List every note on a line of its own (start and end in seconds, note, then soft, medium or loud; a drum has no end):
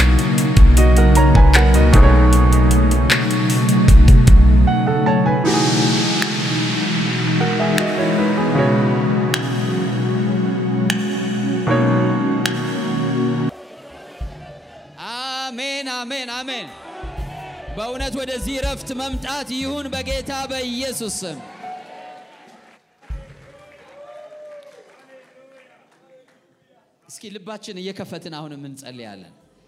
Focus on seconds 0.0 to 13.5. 0.00 0.17 B1 loud
0.00 1.89 B2 medium
0.00 5.40 B2 medium
0.00 5.40 C#3 medium
0.00 1.91 F#3 medium
0.00 1.90 A#3 medium
0.00 1.91 A#3 medium
0.00 1.91 D#4 medium
0.00 5.40 D#4 medium
0.00 1.95 E4 medium
0.00 0.75 C#5 medium
0.00 closed hi-hat medium
0.19 closed hi-hat soft
0.38 closed hi-hat medium
0.57 1.32 B1 loud
0.57 kick loud
0.57 closed hi-hat soft
0.77 0.96 F#4 medium
0.77 0.96 D#5 medium
0.77 closed hi-hat medium
0.97 1.16 A#4 medium
0.97 1.15 F#5 medium
0.97 closed hi-hat medium
1.15 1.35 C#5 medium
1.15 1.35 A#5 medium
1.15 closed hi-hat medium
1.35 1.76 B1 loud
1.35 1.55 B4 medium
1.35 1.54 G#5 medium
1.35 kick medium
1.54 1.74 A#4 medium
1.54 1.74 F#5 medium
1.54 clap loud
1.54 closed hi-hat medium
1.74 1.93 C#2 loud
1.74 2.12 F#4 medium
1.74 2.12 D#5 medium
1.74 closed hi-hat soft
1.92 3.07 B1 medium
1.92 5.01 B2 medium
1.92 5.41 F#3 medium
1.92 5.01 A3 medium
1.92 5.41 A3 medium
1.92 5.02 D#4 medium
1.92 4.24 G#4 medium
1.92 2.02 C5 medium
1.92 kick loud
1.92 closed hi-hat medium
2.03 4.28 C#5 medium
2.33 closed hi-hat medium
2.53 closed hi-hat soft
2.71 closed hi-hat medium
2.91 closed hi-hat soft
3.11 clap loud
3.11 closed hi-hat medium
3.31 closed hi-hat soft
3.50 open hi-hat soft
3.69 closed hi-hat soft
3.88 4.07 B1 loud
3.88 kick loud
3.88 closed hi-hat medium
4.08 4.27 B2 loud
4.08 kick medium
4.08 closed hi-hat soft
4.27 4.65 B1 loud
4.27 kick loud
4.27 closed hi-hat medium
4.67 4.85 F#5 medium
4.87 5.05 A4 medium
4.87 5.05 F#5 medium
5.06 5.25 C#5 medium
5.06 5.25 A5 medium
5.26 5.63 B4 medium
5.26 5.62 G#5 medium
5.44 13.49 B2 medium
5.44 8.52 E3 medium
5.44 8.53 E3 medium
5.44 11.64 G#3 medium
5.44 8.53 D#4 medium
5.44 7.36 D#4 medium
5.44 13.49 F#4 medium
5.44 7.36 F#4 medium
5.44 5.52 G4 medium
5.44 downlifter medium
5.54 7.40 G#4 medium
6.22 finger snap loud
7.40 7.59 A#4 soft
7.40 7.58 F#5 medium
7.60 7.78 G#4 medium
7.60 7.78 E5 medium
7.78 7.97 F#4 medium
7.78 7.97 D#5 medium
7.78 finger snap loud
7.98 8.17 E4 medium
7.98 8.16 C#5 medium
8.18 8.36 D#4 medium
8.18 8.36 B4 medium
8.38 8.55 B3 medium
8.38 8.74 G#4 medium
8.55 11.63 C#3 medium
8.55 11.65 F#3 medium
8.55 11.64 B3 medium
8.55 13.49 C#4 medium
8.55 11.65 F#4 medium
8.55 11.65 C#5 medium
9.34 finger snap loud
10.90 finger snap loud
11.67 13.49 B2 medium
11.67 13.49 D#3 medium
11.67 13.49 A#3 medium
11.67 13.49 D#4 medium
11.67 13.49 C#5 medium
12.46 finger snap loud